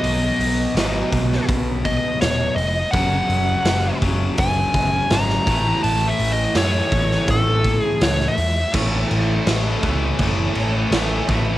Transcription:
Already playing: overdriven electric guitar B2 F#3 B3, lead electric guitar D#5
0.03 picked electric bass B1, open hi-hat
0.39 picked electric bass B1, open hi-hat
0.75 picked electric bass G#1, overdriven electric guitar B2 F#3, snare, open hi-hat
0.79 overdriven electric guitar B3
1.12 picked electric bass B1, kick, open hi-hat
1.32 snare
1.49 picked electric bass B1, kick, open hi-hat
1.85 lead electric guitar D#5, kick, open hi-hat
2.21 picked electric bass D#1, lead electric guitar C#5, snare, open hi-hat
2.56 picked electric bass F1, lead electric guitar D#5, open hi-hat
2.91 picked electric bass F#1, overdriven electric guitar F#2, lead electric guitar F#5, kick, open hi-hat
2.95 overdriven electric guitar C#3 F#3
3.29 picked electric bass F#1, open hi-hat
3.65 picked electric bass F#1, snare, open hi-hat
4.01 picked electric bass F#1, overdriven electric guitar C#3 F#3, kick, open hi-hat
4.05 overdriven electric guitar F#2
4.38 picked electric bass F#1, lead electric guitar G#5, kick, open hi-hat
4.74 picked electric bass F#1, kick, open hi-hat
5.10 picked electric bass G#1, lead electric guitar A#5, snare, open hi-hat
5.30 snare
5.46 picked electric bass A1, overdriven electric guitar A2 E3 A3, kick, open hi-hat
5.83 picked electric bass A1, lead electric guitar A5, open hi-hat
6.08 lead electric guitar E5
6.19 picked electric bass A1, open hi-hat
6.32 lead electric guitar D#5
6.54 picked electric bass F#2, overdriven electric guitar A2 E3, lead electric guitar C#5, snare, open hi-hat
6.58 overdriven electric guitar A3
6.92 picked electric bass A1, kick, open hi-hat
7.11 snare
7.28 picked electric bass A1, lead electric guitar A4, kick, open hi-hat
7.64 kick, open hi-hat
7.82 lead electric guitar G#4
8.01 picked electric bass C#2, lead electric guitar C#5, snare, open hi-hat
8.20 snare
8.28 lead electric guitar E5
8.38 picked electric bass E2, open hi-hat
8.74 picked electric bass A1, overdriven electric guitar A2 E3 A3, kick, crash
9.11 picked electric bass A1, crash
9.47 picked electric bass A1, overdriven electric guitar A2 E3 A3, snare, crash
9.83 picked electric bass C#2, overdriven electric guitar A2 E3 A3, kick, crash
10.19 picked electric bass F#1, overdriven electric guitar A2 E3 A3, kick, crash
10.55 picked electric bass A1, crash
10.91 picked electric bass A1, overdriven electric guitar A2 E3 A3, snare, crash
11.28 picked electric bass A1, overdriven electric guitar A2 E3 A3, kick, crash

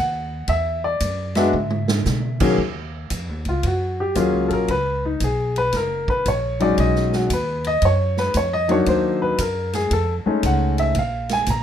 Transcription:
Already playing: upright bass D#2, upright piano F#5
0.48 upright bass E2, upright piano E5, kick, ride
0.84 upright piano D5
1.00 upright bass F#2, kick, hi-hat pedal, ride
1.35 upright piano G#3 B3 D4 F#4 E5, snare, ride
1.53 upright bass G#2, mid tom
1.70 mid tom
1.88 snare
2.05 upright bass B2, snare, hi-hat pedal
2.40 upright piano D#2 F#3 A#3 C#4 G#4, kick, crash
2.58 upright bass D#2, kick
3.10 upright bass F2, kick, hi-hat pedal, ride
3.29 upright bass D#2
3.45 upright bass C#2, upright piano F4, ride
3.63 upright bass F#2, upright piano F#4, kick, ride
4.00 upright piano G4
4.15 upright bass D#2, upright piano F#3 A#3 C#4 F4 G#4, kick, hi-hat pedal, ride
4.33 upright bass C#2
4.48 upright bass A#1, upright piano A4, ride
4.53 upright piano A#4
4.68 upright bass C#2, upright piano B4, kick, ride
5.05 upright piano D#4
5.20 upright bass B1, upright piano G#4, kick, hi-hat pedal, ride
5.56 upright piano B4, ride
5.73 upright bass F#1, upright piano A#4, kick, snare, ride
6.08 upright piano B4, kick
6.26 upright bass A#1, upright piano C#5, kick, hi-hat pedal, ride
6.60 upright piano F#3 G#3 C#4 D#4 D5, ride
6.78 upright bass B1, upright piano D#5, kick, ride
6.96 snare
7.13 upright piano F#4, snare
7.30 upright bass D#2, upright piano B4, kick, hi-hat pedal, ride
7.64 upright piano D#5, ride
7.82 upright bass F#2, upright piano C#5, kick, ride
8.17 upright piano B4, snare
8.34 upright bass F2, upright piano C#5, kick, hi-hat pedal, ride
8.53 upright piano D#5
8.68 upright piano F#3 A#3 D4 D#4 C#5, ride
8.86 upright bass D#2, upright piano C5, kick, ride
9.22 upright piano B4
9.38 upright bass F#2, upright piano A#4, kick, hi-hat pedal, ride
9.73 upright piano G#4, snare, ride
9.91 upright bass F2, upright piano A4, kick, ride
10.26 upright piano G#3 A3 C#4 D#4, muted upright bass stroke
10.43 upright bass C#2, upright piano F#5, kick, hi-hat pedal, ride
10.78 upright piano E5, ride
10.95 upright bass A#1, upright piano F5, kick, ride
11.29 upright piano G#5, snare, ride
11.46 upright bass A#1, upright piano A#5, kick, hi-hat pedal, ride

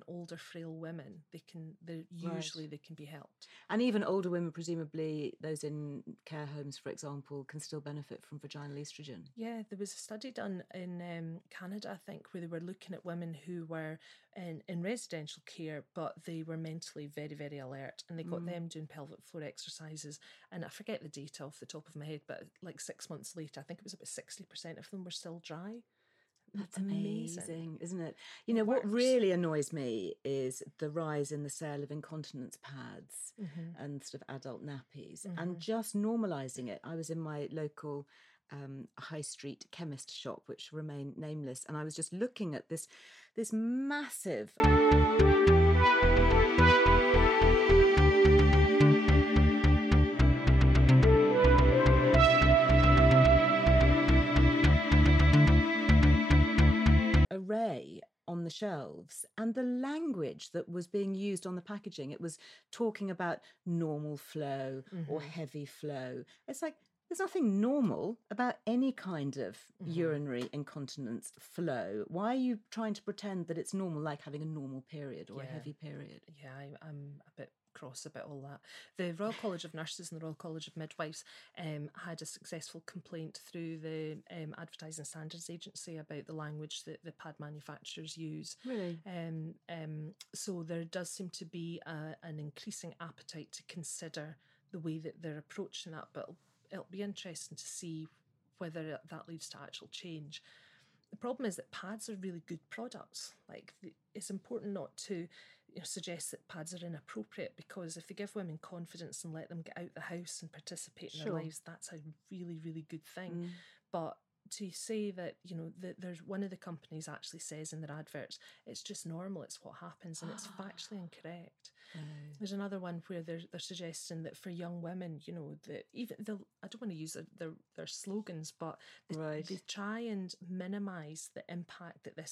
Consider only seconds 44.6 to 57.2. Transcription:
Already playing: string section A3 D4 F#4, analog polysynth A4
44.64 fm bass D2
44.92 fm bass D2
45.19 fm bass D2, analog polysynth G4
45.47 fm bass E2, string section B3 E4 G4
45.75 analog polysynth B4
46.03 fm bass E1
46.17 fm bass E1
46.30 fm bass E1, analog polysynth A4
46.58 fm bass E2, analog polysynth B4
46.86 fm bass E1
47.14 fm bass E1, analog polysynth A4
47.42 fm bass E1
47.69 fm bass E1, analog polysynth G4
47.97 fm bass D2, string section A3 D4
48.25 fm bass D2
48.39 fm bass D2
48.53 fm bass D2
48.80 fm bass D3
49.08 fm bass D2
49.36 fm bass D2
49.64 fm bass D2
49.92 fm bass D2
50.19 fm bass C2, string section B2 C3 G3 D4 E4
50.47 fm bass C2
50.61 fm bass C2
50.75 fm bass C2
50.89 fm bass C3
51.03 fm bass C2, analog polysynth A4
51.31 analog polysynth B4
51.44 fm bass C2
51.58 fm bass C2
51.72 analog polysynth C5
51.86 fm bass C2
52.14 fm bass C2, analog polysynth E5
52.42 fm bass C2
52.69 fm bass C2, analog polysynth E5
52.83 fm bass C2
52.97 fm bass C2
53.11 fm bass C3
53.25 fm bass C2
53.66 fm bass C2
53.80 fm bass C2
54.08 fm bass C2
54.36 fm bass C2
54.64 fm bass D2, string section A3
54.92 fm bass D2
55.05 fm bass D2
55.19 fm bass D2
55.33 fm bass D3
55.47 fm bass D2
55.89 fm bass D2
56.03 fm bass D2
56.30 fm bass D2
56.58 fm bass D2
56.86 fm bass D2, string section C4
57.14 fm bass D2

